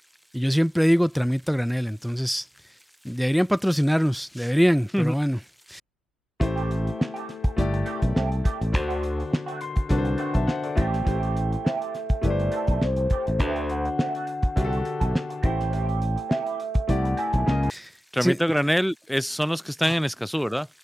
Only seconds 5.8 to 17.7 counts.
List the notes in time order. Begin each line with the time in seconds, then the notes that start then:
6.40 A1 A3 E4 G4 C5, muted clean electric guitar stroke, kick, closed hi-hat
6.56 A3 C4 G4, closed hi-hat
6.70 muted clean electric guitar stroke, closed hi-hat
6.85 muted clean electric guitar stroke, closed hi-hat
6.99 muted clean electric guitar stroke, snare
7.14 A3 C4 G4, closed hi-hat
7.27 muted clean electric guitar stroke, snare, closed hi-hat
7.44 muted clean electric guitar stroke, kick, closed hi-hat
7.57 G1 A3 E4 G4 D5, muted clean electric guitar stroke, kick, closed hi-hat
7.73 muted clean electric guitar stroke, closed hi-hat
7.85 A3 C4 G4, closed hi-hat
8.01 B1, muted clean electric guitar stroke, kick, closed hi-hat
8.15 C2 A3 C4 G4, snare
8.30 muted clean electric guitar stroke, closed hi-hat
8.44 A3 C4 G4, kick, closed hi-hat
8.60 A1, muted clean electric guitar stroke, closed hi-hat
8.72 D2 D3 D4 F#4 C5, muted clean electric guitar stroke, kick, closed hi-hat
8.88 A3 C4 F#4, closed hi-hat
9.02 muted clean electric guitar stroke, closed hi-hat
9.18 muted clean electric guitar stroke, closed hi-hat
9.31 muted clean electric guitar stroke, snare
9.46 A3 C4 F#4, closed hi-hat
9.60 C6, muted clean electric guitar stroke, closed hi-hat
9.76 muted clean electric guitar stroke, kick, closed hi-hat
9.89 C2 D3 D4 F#4 B4 A5, muted clean electric guitar stroke, kick, closed hi-hat
9.98 C5
10.04 muted clean electric guitar stroke, closed hi-hat
10.18 A3 C4 F#4 F#5 C6, closed hi-hat
10.34 B1 E5 A5, muted clean electric guitar stroke, kick, closed hi-hat
10.47 C5 F#5, muted clean electric guitar stroke, snare
10.64 A4 D5, muted clean electric guitar stroke, closed hi-hat
10.76 A1 A3 C4 E4 G4 C5 E5, kick, closed hi-hat
10.81 G5
10.93 muted clean electric guitar stroke, snare, closed hi-hat
11.04 A1 A3 C4 E4 G4 C5, kick, closed hi-hat
11.23 closed hi-hat
11.37 closed hi-hat
11.51 muted clean electric guitar stroke, closed hi-hat
11.65 A3 C4 G4, snare
11.69 E5
11.82 closed hi-hat
11.94 muted clean electric guitar stroke, snare, closed hi-hat
12.09 muted clean electric guitar stroke, kick, closed hi-hat
12.21 G1 A3 E4 G4 B4, muted clean electric guitar stroke, kick, closed hi-hat
12.26 C5 D5
12.39 muted clean electric guitar stroke, closed hi-hat
12.52 A3 C4 A4, closed hi-hat
12.67 B1 A3 C4 A4, kick, closed hi-hat
12.81 C2 C5, muted clean electric guitar stroke, snare
12.96 muted clean electric guitar stroke, closed hi-hat
13.10 A3 C4 G4, kick, closed hi-hat
13.26 A1, muted clean electric guitar stroke, closed hi-hat
13.39 D2 D3 A3 C4 D4 F#4 B4, kick, closed hi-hat
13.48 C5
13.56 closed hi-hat
13.69 F#5, closed hi-hat
13.84 muted clean electric guitar stroke, closed hi-hat
13.98 A3 C4 F#4, snare
14.15 closed hi-hat
14.27 muted clean electric guitar stroke, closed hi-hat
14.43 muted clean electric guitar stroke, kick, closed hi-hat
14.56 C2 D3 A3 C4 D4 F#4 G4, kick, closed hi-hat
14.65 A4
14.73 closed hi-hat
14.85 muted clean electric guitar stroke, closed hi-hat
15.00 B1 A3 C4 A4, kick, closed hi-hat
15.14 muted clean electric guitar stroke, snare
15.30 muted clean electric guitar stroke, closed hi-hat
15.43 A1 A3 C4 E4 G4 C5 G5, kick, closed hi-hat
15.58 muted clean electric guitar stroke, snare, closed hi-hat
15.71 C4 E4 G4, closed hi-hat
15.89 closed hi-hat
16.02 closed hi-hat
16.16 muted clean electric guitar stroke, closed hi-hat
16.29 C4 E4 G4 E5, snare
16.47 closed hi-hat
16.60 muted clean electric guitar stroke, closed hi-hat
16.74 muted clean electric guitar stroke, kick, closed hi-hat
16.87 C2 A3 E4 G4 D5 F#5, muted clean electric guitar stroke, kick, closed hi-hat
17.03 muted clean electric guitar stroke, closed hi-hat
17.17 C4 E4 A4 G#5, closed hi-hat
17.33 B1 C4 E4 A4, kick, closed hi-hat
17.46 C#2 C#3 A#3 F4 D#5, muted clean electric guitar stroke, snare
17.63 muted clean electric guitar stroke, closed hi-hat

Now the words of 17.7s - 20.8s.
Tramito Granel es, son los que están en Escazú, ¿verdad?